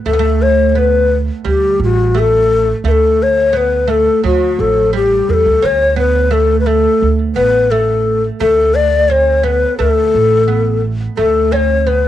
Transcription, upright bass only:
0.06 1.28 D2 medium
1.45 1.76 D2 medium
1.80 2.71 A1 medium
2.84 4.06 D2 medium
4.24 4.54 D2 medium
4.59 5.20 A1 medium
5.29 5.44 E2 medium
5.46 5.61 D2 medium
5.63 6.85 D2 medium
7.02 7.32 D2 medium
7.37 8.28 A1 medium
8.41 9.63 D2 medium
9.80 10.10 D2 medium
10.15 11.06 A1 medium
11.19 12.08 D2 medium

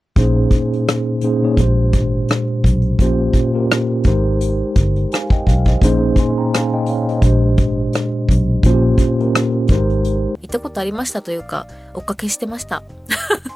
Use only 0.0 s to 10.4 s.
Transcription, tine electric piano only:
0.17 1.16 A#2 medium
0.17 1.17 A#3 medium
0.17 1.17 C#4 medium
0.17 1.17 D#4 medium
0.17 1.17 G#4 medium
0.17 1.17 C5 medium
1.23 1.41 A#2 medium
1.23 1.41 A#3 medium
1.23 1.41 C#4 medium
1.23 1.41 D#4 medium
1.23 1.41 G#4 medium
1.23 1.41 C5 medium
1.43 1.57 A#2 medium
1.43 1.58 A#3 medium
1.43 1.58 C#4 medium
1.43 1.59 D#4 medium
1.43 1.59 G#4 medium
1.43 1.59 C#5 medium
1.58 2.91 A#2 medium
1.58 2.92 G#3 medium
1.58 2.92 D4 medium
1.58 2.92 G4 medium
1.58 2.92 C5 medium
3.00 3.50 A#2 medium
3.00 3.50 A#3 medium
3.00 3.51 C#4 medium
3.00 3.51 F4 medium
3.00 3.51 G4 medium
3.00 3.51 C5 medium
3.54 4.02 A#2 medium
3.54 4.02 A#3 medium
3.54 4.02 C#4 soft
3.54 4.02 F4 medium
3.54 4.03 G4 medium
3.54 4.03 A#4 medium
4.05 5.38 G#3 medium
4.05 5.39 D#4 medium
4.05 5.39 G4 medium
4.05 5.39 A#4 medium
4.05 5.12 C5 medium
5.13 5.30 F5 soft
5.13 5.30 G#5 soft
5.32 5.46 D#5 soft
5.32 5.46 G5 medium
5.48 5.65 F5 medium
5.67 5.83 C5 soft
5.67 6.00 D#5 soft
5.82 6.82 A#2 medium
5.82 6.82 A#3 medium
5.82 6.82 C#4 medium
5.82 6.82 D#4 medium
5.82 6.82 G#4 medium
5.82 6.18 C5 loud
6.19 6.36 G#5 soft
6.19 6.36 C6 medium
6.38 6.53 G5 soft
6.38 6.52 A#5 soft
6.54 6.71 F5 soft
6.54 6.71 G#5 medium
6.73 6.88 D#5 medium
6.73 6.87 G5 medium
6.89 7.07 C#5 soft
6.89 7.07 F5 medium
7.09 7.25 C5 soft
7.09 7.41 D#5 medium
7.24 8.57 A#2 medium
7.24 8.57 G#3 medium
7.24 8.57 D4 medium
7.24 8.57 G4 medium
7.24 8.57 C5 medium
8.65 9.15 A#2 loud
8.65 9.15 A#3 medium
8.65 9.15 C#4 medium
8.65 9.16 F4 medium
8.65 8.72 F#4 medium
8.65 9.16 C5 loud
8.73 9.19 G4 medium
9.19 9.67 A#2 medium
9.19 9.67 A#3 medium
9.19 9.67 C#4 medium
9.19 9.67 F4 medium
9.19 9.67 G4 medium
9.19 9.68 A#4 medium
9.70 10.35 G#3 medium
9.70 10.35 D#4 medium
9.70 10.35 G4 medium
9.70 10.35 A#4 medium
9.70 10.35 C5 medium

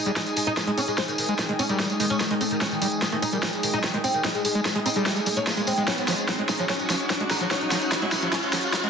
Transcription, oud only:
0.06 0.10 G#3 medium
0.16 0.21 G#3 medium
0.37 0.41 G#3 medium
0.47 0.51 D#4 medium
0.57 0.61 G#3 medium
0.67 0.72 G#3 medium
0.78 0.82 C#4 medium
0.88 0.92 G#3 medium
0.98 1.02 C4 medium
1.08 1.12 D#3 medium
1.18 1.23 D#3 medium
1.39 1.43 D#3 medium
1.49 1.53 D#3 medium
1.59 1.63 C#4 medium
1.69 1.74 D#3 medium
1.80 1.84 D#3 medium
2.00 2.04 D#3 medium
2.10 2.14 C#4 loud
2.20 2.25 D#3 medium
2.31 2.35 D#3 medium
2.41 2.45 A3 medium
2.51 2.55 D#3 medium
2.61 2.66 C#4 loud
2.71 2.76 D#3 medium
2.82 2.86 D#3 medium
3.02 3.06 D#3 medium
3.12 3.17 D#3 medium
3.22 3.27 D#4 loud
3.33 3.37 D#3 medium
3.43 3.47 D#3 medium
3.63 3.68 D#3 medium
3.73 3.78 D#4 medium
3.84 3.88 D#3 medium
3.94 3.98 D#3 medium
4.04 4.08 C4 medium
4.14 4.19 D#3 medium
4.24 4.29 D#4 loud
4.35 4.39 G#3 medium
4.45 4.49 G#3 medium
4.65 4.70 G#3 medium
4.75 4.80 G#3 medium
4.86 4.90 D#4 medium
4.96 5.00 G#3 medium
5.06 5.10 G#3 medium
5.27 5.31 G#3 medium
5.37 5.41 C#4 medium
5.47 5.51 G#3 medium
5.57 5.61 G#3 medium
5.67 5.72 C4 medium
5.78 5.82 G#3 medium
5.88 5.92 C#4 medium
5.98 6.02 F#3 medium
6.08 6.12 F#3 medium
6.29 6.33 F#3 medium
6.39 6.43 F#3 medium
6.49 6.53 D#4 medium
6.59 6.63 F#3 medium
6.69 6.74 C#4 medium
6.80 6.84 F#3 medium
6.90 6.94 F#3 medium
7.10 7.14 F#3 medium
7.20 7.25 F#3 medium
7.31 7.35 D#4 medium
7.41 7.45 F#3 medium
7.51 7.55 C#4 medium
7.61 7.65 F#3 medium
7.71 7.76 F#3 medium
7.92 7.96 F#3 medium
8.02 8.06 F#3 medium
8.12 8.17 D#4 medium
8.22 8.27 F#3 medium
8.33 8.37 C#4 loud
8.43 8.47 F#3 medium
8.53 8.57 F#3 medium
8.73 8.78 F#3 medium
8.84 8.88 F#3 medium

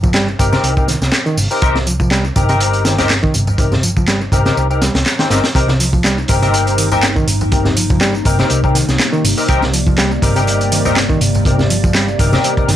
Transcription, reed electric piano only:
0.03 0.13 F3 medium
0.14 0.27 G3 loud
0.39 0.49 C3 medium
0.53 0.57 C3 medium
0.89 0.98 D#3 medium
1.26 1.37 D#3 loud
1.38 1.47 C3 medium
1.62 1.72 C3 medium
1.75 1.86 C3 medium
1.87 1.92 F3 medium
2.00 2.10 F3 medium
2.11 2.24 G3 loud
2.36 2.45 C3 medium
2.49 2.54 C3 medium
2.85 2.95 D#3 medium
3.23 3.34 D#3 loud
3.34 3.44 C3 medium
3.58 3.68 C3 medium
3.72 3.82 C3 medium
3.83 3.89 F3 medium
3.96 4.07 F3 medium
4.08 4.21 G3 loud
4.32 4.42 C3 medium
4.46 4.51 C3 medium
4.81 4.94 G3 medium
5.19 5.24 D#3 medium
5.31 5.43 C4 medium
5.55 5.65 C3 medium
5.68 5.79 C3 medium
5.80 5.86 F3 medium
5.93 6.03 F3 medium
6.04 6.17 G3 loud
6.29 6.38 C3 medium
6.42 6.47 C3 medium
6.78 6.88 D#3 medium
7.16 7.27 D#3 loud
7.27 7.37 C3 medium
7.52 7.61 C3 medium
7.65 7.76 C3 medium
7.77 7.82 F3 medium
7.90 8.00 F3 medium
8.01 8.14 G3 loud
8.26 8.35 C3 medium
8.39 8.44 C3 medium
8.75 8.84 D#3 medium
9.13 9.24 D#3 loud
9.24 9.34 C3 medium
9.49 9.58 C3 medium
9.62 9.72 C3 medium
9.73 9.79 F3 medium
9.87 9.97 F3 medium
9.98 10.11 G3 loud
10.22 10.32 C3 medium
10.36 10.41 C3 medium
10.71 10.81 D#3 medium
11.10 11.20 D#3 loud
11.21 11.30 C3 medium
11.45 11.55 C3 medium
11.58 11.69 C3 medium
11.70 11.76 F3 medium
11.83 11.93 F3 medium
11.94 12.07 G3 loud
12.19 12.29 C3 medium
12.32 12.37 C3 medium
12.68 12.76 D#3 medium

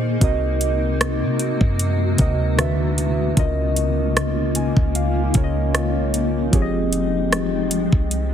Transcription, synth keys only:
0.00 0.24 A#2 medium
0.00 0.23 A#3 medium
0.00 0.23 G#4 medium
0.00 0.23 C5 medium
0.00 0.23 D#5 medium
0.20 1.24 C3 medium
0.20 1.24 C4 medium
0.20 1.25 F#4 medium
0.20 1.26 A#4 medium
0.24 1.26 D#5 loud
2.17 2.57 C3 medium
2.17 2.58 C4 medium
2.17 2.57 F#4 medium
2.17 2.59 A#4 medium
2.21 2.59 D#5 medium
2.56 3.22 D3 medium
2.56 3.22 D4 medium
2.56 3.23 F#4 medium
2.56 3.23 B4 medium
2.60 3.24 E5 medium
3.35 4.40 C#3 medium
3.35 4.40 C#4 medium
3.35 4.41 F4 medium
3.35 4.41 A#4 medium
3.39 4.42 D#5 medium
4.56 4.92 G#5 medium
4.96 5.70 F5 medium
5.33 6.11 C#3 medium
5.33 6.11 C#4 medium
5.33 6.12 F4 medium
5.33 6.12 A#4 medium
5.37 5.43 C#5 medium
5.44 5.73 D#5 medium
5.74 6.49 D#5 medium
6.51 7.56 F3 medium
6.51 7.56 C4 medium
6.51 7.57 G4 medium
6.51 7.57 G#4 medium
6.55 6.61 C#5 medium
6.62 7.61 D#5 medium

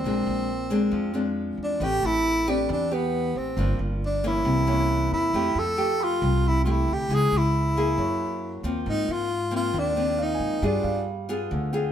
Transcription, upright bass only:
0.04 0.25 A#1 medium
0.27 0.89 A#1 medium
0.92 1.54 F2 medium
1.57 1.78 E2 medium
1.80 2.01 A1 medium
2.03 2.65 A1 medium
2.69 3.31 E2 loud
3.35 3.56 A1 medium
3.57 3.77 G1 medium
3.79 4.41 G1 medium
4.45 5.07 C2 loud
5.11 5.32 E2 medium
5.34 5.54 F2 medium
5.55 6.17 F2 medium
6.22 6.84 C2 loud
6.88 7.08 D2 medium
7.09 7.30 C#2 medium
7.32 7.94 C#2 medium
7.98 8.60 F#2 medium
8.63 8.84 D#2 medium
8.86 9.07 G#2 medium
9.08 9.70 G#2 medium
9.74 10.36 D#2 medium
10.39 10.60 G#2 medium
10.62 10.83 G2 medium
10.84 11.46 G2 medium
11.51 11.91 D2 medium

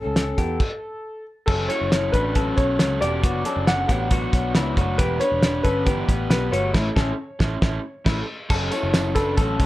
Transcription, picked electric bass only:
0.06 0.34 C#2 medium
0.38 0.57 E2 medium
1.48 1.67 F#1 medium
1.81 2.09 F#1 medium
2.14 2.51 A1 medium
2.58 2.77 B1 medium
2.80 2.98 C#2 medium
3.02 3.20 E1 medium
3.24 3.42 F#1 medium
3.57 3.85 F#1 medium
3.89 4.27 A1 medium
4.33 4.52 B1 medium
4.56 4.74 C#2 medium
4.77 4.96 F#1 medium
4.99 5.18 E1 loud
5.32 5.60 E1 medium
5.65 6.02 G1 medium
6.09 6.27 A1 medium
6.30 6.49 B1 medium
6.53 6.71 G1 medium
6.75 6.89 A1 medium
6.97 7.11 A1 loud
7.41 7.55 A1 loud
7.62 7.77 A1 loud
8.06 8.21 A1 loud
8.50 8.69 F#1 medium
8.83 9.35 F#1 medium
9.38 9.57 A1 loud
9.60 9.66 C#2 medium

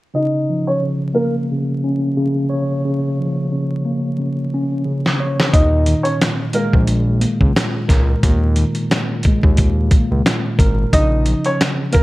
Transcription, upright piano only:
0.15 0.65 D#4 medium
0.15 0.64 D#5 medium
0.67 0.81 C#4 medium
0.67 0.80 C#5 medium
1.15 1.33 A#3 medium
1.15 1.32 A#4 medium
5.53 6.03 D#4 medium
5.53 6.03 D#5 medium
6.03 6.18 C#4 medium
6.03 6.18 C#5 medium
6.55 6.72 A#3 medium
6.55 6.72 A#4 medium
10.93 11.43 D#4 medium
10.93 11.43 D#5 medium
11.46 11.59 C#4 medium
11.46 11.59 C#5 medium
11.93 12.02 A#3 medium
11.93 12.02 A#4 medium

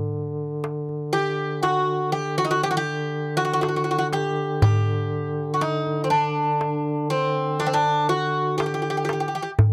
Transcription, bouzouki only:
1.13 1.62 G4 medium
1.63 2.12 F#4 medium
2.12 2.37 G4 medium
2.38 2.44 F#4 medium
2.45 2.51 D#4 medium
2.51 2.63 F#4 medium
2.63 2.70 G4 medium
2.71 2.77 F#4 medium
2.77 3.37 G4 medium
3.37 3.44 F#4 medium
3.45 3.52 F#4 medium
3.53 3.60 F#4 medium
3.61 3.67 F#4 medium
3.69 3.75 F#4 soft
3.76 3.83 F#4 soft
3.84 3.90 F#4 medium
3.91 3.97 F#4 medium
3.99 4.06 F#4 medium
4.13 4.61 G4 medium
4.62 5.53 G4 medium
5.54 5.61 F#4 medium
5.61 6.04 D#4 medium
6.04 6.10 C4 medium
6.10 7.10 D4 medium
7.10 7.61 C4 medium
7.60 7.67 D4 medium
7.66 7.74 C4 medium
7.74 8.09 D4 medium
8.09 8.57 F#4 medium
8.58 8.65 G4 medium
8.66 8.73 G4 soft
8.74 8.81 G4 soft
8.82 8.89 G4 soft
8.90 8.96 G4 medium
8.97 9.04 G4 soft
9.05 9.12 G4 medium
9.13 9.19 G4 soft
9.20 9.27 G4 soft
9.28 9.34 G4 soft
9.35 9.41 G4 medium
9.43 9.50 G4 soft

